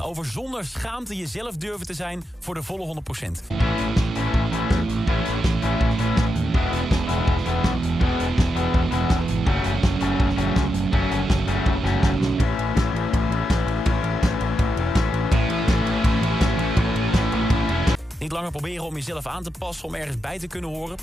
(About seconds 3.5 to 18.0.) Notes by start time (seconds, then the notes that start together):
Already playing: A3 C#4 E4
3.59 A1 A2 E3 A3 C#4 E4, kick
3.78 A1, closed hi-hat
3.96 A1, kick, snare
4.15 A1 E3 A3 C#4 E4, closed hi-hat
4.34 A1, kick
4.52 A1 E3 A3 C#4 E4, closed hi-hat
4.70 E2, kick, snare
4.88 A1, closed hi-hat
5.05 A1 A2 E3 A3, kick
5.10 C#4 E4
5.25 A1, closed hi-hat
5.44 A1, kick, snare
5.62 A1 E3 A3 C#4 E4, closed hi-hat
5.81 A1, kick
5.90 snare
5.99 A1 E3 A3 C#4 E4, closed hi-hat
6.17 A1, kick, snare
6.35 D#2, closed hi-hat
6.53 E1 E2 B2 E3 G#3 B3 E4, kick
6.72 E1, closed hi-hat
6.91 E1, kick, snare
7.08 E1 E3 G#3 B3 E4, closed hi-hat
7.27 E1, kick
7.38 snare
7.46 E1 E3 G#3 B3 E4, closed hi-hat
7.64 B1, kick, snare
7.83 E1, closed hi-hat
8.00 E1 E2 B2 E3 G#3 B3 E4, kick
8.20 E1, closed hi-hat
8.38 E1, kick, snare
8.55 E1 E3 G#3 B3 E4, closed hi-hat
8.74 E1, kick
8.91 E1 E3 G#3 B3 E4, closed hi-hat
9.10 E1, kick, snare
9.28 G#1, closed hi-hat
9.45 F#1 F#2 C#3 F#3 A3 C#4 F#4, kick
9.64 F#1, closed hi-hat
9.83 F#1, kick, snare
10.00 F#1 C#3 F#3 A3 C#4, closed hi-hat
10.20 F#1, kick
10.29 snare
10.37 F#1 C#3 F#3 A3 C#4, closed hi-hat
10.56 C#2, kick, snare
10.73 F#1, closed hi-hat
10.92 F#1 F#2 C#3 F#3 A3 C#4 F#4, kick
11.11 F#1, closed hi-hat
11.30 F#1, kick, snare
11.47 F#1 C#3 F#3 A3 C#4, closed hi-hat
11.66 F#1, kick, high tom
11.84 F#1 C#3 F#3 A3 C#4, snare
12.03 F#1, kick, snare
12.20 B1, snare
12.39 A1 A2 E3 A3 C#4 E4, kick, ride
12.58 A1, ride
12.76 A1 A2 E3 A3 C#4 E4, kick, snare, ride
12.93 A1 C#4 E4, ride
12.97 A3
13.13 A1, kick, ride
13.29 A1 C#4 E4, ride
13.33 A3
13.50 A1 E3 A3 C#4 E4, kick, snare, ride
13.66 A1, ride
13.86 A1 A2 E3 A3 C#4 E4, kick, ride
14.03 A1, ride
14.22 A1 A2 E3 A3 C#4 E4, kick, snare, ride
14.40 A1 A3 C#4 E4, ride
14.59 A1, kick, ride
14.77 E1 A3 C#4 E4, ride
14.95 A1 E3 A3 C#4 E4, kick, snare, ride
15.13 A1, ride
15.32 A1 A2 E3 A3 C#4 E4, kick, ride
15.49 A1 A3, ride
15.67 A1 A2 E3 A3 C#4 E4, kick, snare, ride
15.83 A1 E4, ride
15.87 A3 C#4
16.03 A1 E4, kick, ride
16.21 A1 A3 C#4 E4, ride
16.40 A1 E3 A3 C#4 E4, kick, snare, ride
16.58 A1 A3, ride
16.76 A1 A2 E3 A3 C#4 E4, kick, ride
16.95 A1 A3, ride
17.14 A1 A2 E3 A3 C#4 E4, kick, snare, ride
17.32 A1 A3 C#4 E4, ride
17.50 A1 E4, kick, ride
17.69 E1 A3 C#4 E4, ride
17.87 A1 E3 A3 C#4 E4, kick, snare, ride